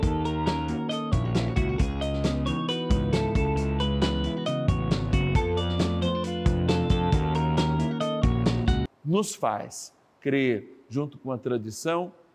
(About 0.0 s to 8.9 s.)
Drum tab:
HH |x-x-x-x-x-x-x-x-|x-x-x-x-x-x-x-x-|x-x-x-x-x-x-x-x-|x-x-x-x-x-x-x-x-|
SD |----o-------o---|---oo-------o---|----o-------o---|---oo-------o---|
BD |o---------o---o-|o---------o---o-|----------o---o-|o---------o---o-|

HH |x-x-x-x-x-x-x-x-|
SD |----o-------o---|
BD |o---------o---o-|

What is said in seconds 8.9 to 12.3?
nos faz crer, junto com a tradição,